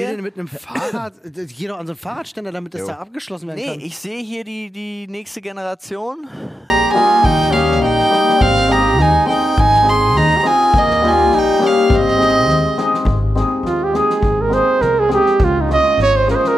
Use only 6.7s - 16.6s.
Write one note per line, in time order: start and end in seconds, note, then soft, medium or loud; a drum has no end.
6.70 6.83 A#1 medium
6.70 6.92 G3 medium
6.70 6.92 G4 medium
6.70 6.93 A#5 loud
6.93 7.50 G3 medium
6.93 7.16 A#3 medium
6.93 7.16 D#4 medium
6.93 7.24 F4 medium
6.93 7.16 G4 medium
6.93 7.26 G#5 loud
6.93 snare soft
7.23 7.82 D#2 medium
7.23 7.53 D#4 medium
7.23 7.54 G5 loud
7.23 kick medium
7.42 snare soft
7.51 8.09 G3 medium
7.51 7.74 A#3 medium
7.51 7.81 C#4 medium
7.51 7.75 D#4 medium
7.51 7.74 G4 medium
7.51 7.82 F5 medium
7.51 snare soft
7.71 snare soft
7.81 7.99 A#1 medium
7.81 8.41 D#4 medium
7.81 8.43 G5 loud
7.81 snare soft
7.99 snare soft
8.10 8.46 G3 medium
8.10 8.32 A#3 medium
8.10 8.33 D#4 medium
8.10 8.33 G4 medium
8.10 snare soft
8.29 snare soft
8.39 8.99 G#1 medium
8.39 8.72 C4 medium
8.39 8.73 F5 loud
8.39 kick medium
8.57 snare soft
8.68 9.24 G#3 medium
8.68 8.90 C4 medium
8.68 8.90 D#4 medium
8.68 9.01 G4 medium
8.68 8.91 G#4 medium
8.68 9.03 A#5 loud
8.68 snare soft
8.99 9.16 D#2 medium
8.99 9.28 D#4 medium
8.99 9.28 G#5 medium
8.99 snare soft
9.25 9.81 G#3 medium
9.25 9.48 C4 medium
9.25 9.49 D#4 medium
9.25 9.57 D#4 medium
9.25 9.49 G#4 medium
9.25 9.61 G5 medium
9.25 snare soft
9.57 10.16 G#1 medium
9.57 9.90 D#4 medium
9.57 9.90 G#5 loud
9.57 kick loud
9.74 snare soft
9.82 10.42 G#3 medium
9.82 10.06 C4 medium
9.82 10.06 D#4 medium
9.82 10.07 G#4 medium
9.87 10.20 G#4 medium
9.87 10.18 C6 loud
9.87 snare soft
10.16 10.33 D#2 medium
10.16 10.39 D#4 loud
10.16 10.39 A#5 loud
10.16 snare soft
10.37 10.48 G4 soft
10.37 10.48 A#5 medium
10.43 10.79 G#3 medium
10.43 10.65 C4 medium
10.43 10.65 D#4 medium
10.43 10.77 F4 medium
10.43 10.66 G#4 medium
10.43 10.80 G#5 loud
10.43 snare soft
10.74 11.31 D#2 medium
10.74 11.06 A#3 medium
10.74 kick medium
10.78 11.09 D#5 loud
10.90 snare soft
11.02 11.57 G3 medium
11.02 11.24 A#3 medium
11.02 11.25 D#4 medium
11.02 11.36 F4 medium
11.02 11.25 G4 medium
11.02 snare soft
11.08 11.39 G#5 loud
11.31 11.49 A#1 medium
11.31 11.64 D#4 medium
11.31 snare soft
11.38 11.68 G5 loud
11.58 11.96 G3 medium
11.58 11.81 A#3 medium
11.58 11.82 D#4 medium
11.58 11.82 G4 medium
11.58 snare soft
11.63 11.91 C#4 medium
11.63 11.96 F5 medium
11.89 12.47 G#1 medium
11.89 12.78 C4 medium
11.89 kick loud
11.95 12.80 D#5 loud
12.08 snare soft
12.16 12.76 G#3 medium
12.16 12.39 C4 medium
12.16 12.40 D#4 medium
12.16 12.40 G#4 medium
12.21 snare soft
12.47 12.65 D#2 medium
12.47 snare soft
12.78 13.12 G#3 medium
12.78 12.99 C4 medium
12.78 12.99 D#4 medium
12.78 13.00 G#4 medium
12.78 snare soft
12.94 snare soft
13.05 13.41 G#1 loud
13.05 kick medium
13.35 13.92 G#3 medium
13.35 13.57 C4 medium
13.35 13.57 D#4 medium
13.35 13.58 G#4 medium
13.35 snare soft
13.63 13.99 D#2 medium
13.63 13.85 F4 medium
13.63 snare soft
13.84 13.98 G4 medium
13.93 14.47 G#3 medium
13.93 14.16 C4 medium
13.93 14.16 D#4 medium
13.93 14.16 G#4 medium
13.93 14.43 G#4 medium
13.93 snare soft
14.10 snare soft
14.22 14.58 G#1 medium
14.22 kick medium
14.42 14.56 A#4 medium
14.49 15.08 G#3 medium
14.49 14.73 C4 medium
14.49 14.73 D#4 medium
14.49 14.73 G#4 medium
14.49 snare soft
14.54 14.84 C5 medium
14.81 15.16 C2 medium
14.81 15.01 A#4 medium
14.81 snare soft
15.00 15.12 G#4 medium
15.09 15.45 G#3 medium
15.09 15.31 C4 medium
15.09 15.31 D#4 medium
15.09 15.32 G#4 medium
15.09 snare soft
15.14 15.46 G4 medium
15.26 snare soft
15.40 15.75 C#2 loud
15.40 kick medium
15.44 15.63 F4 medium
15.61 15.72 D#4 medium
15.68 16.26 G#3 medium
15.68 15.91 C#4 medium
15.68 15.91 F4 medium
15.68 15.91 G#4 medium
15.68 snare soft
15.73 15.98 D#5 loud
15.98 16.33 G#1 medium
15.98 snare soft
16.02 16.18 C#5 loud
16.17 16.29 C5 medium
16.27 16.58 G#3 medium
16.27 16.49 C#4 medium
16.27 16.49 F4 medium
16.27 16.49 G#4 medium
16.27 16.37 A#4 medium
16.27 snare soft
16.36 16.49 C5 medium
16.44 16.58 A#4 medium
16.44 snare soft